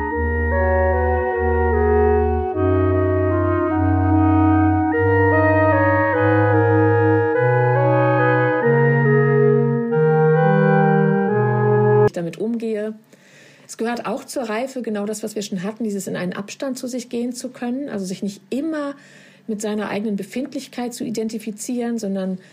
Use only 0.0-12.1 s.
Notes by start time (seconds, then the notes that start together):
Already playing: D4 A#5
0.11 D#2 A#4
0.51 F#4 C#5
0.93 B4
1.32 D#2 A#4
1.73 F#4 G#4
2.53 F#2 D#4 F#4 D#5
2.93 D#4
3.31 F4
3.70 F#2 D#4 F#5
4.12 D#4
4.92 G2 A#4 A#5
5.32 D#4 D#5
5.73 C#5
6.13 G#2 D#4 B4 G#5
6.54 D#4 A#4
7.34 B2 B4 G#5
7.76 D#4 C#5
8.19 B4
8.62 C#3 A#3 A#4 A#5
9.05 A#3 G#4
9.91 D#3 A#4 G5
10.36 G3 B4
10.83 A#4
11.29 B2 G#3 G#4 G#5
11.77 G#3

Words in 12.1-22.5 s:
ich damit umgehe. Es gehört auch zur Reife, genau das, was wir schon hatten, dieses in einen Abstand zu sich gehen zu können, also sich nicht immer mit seiner eigenen Befindlichkeit zu identifizieren, sondern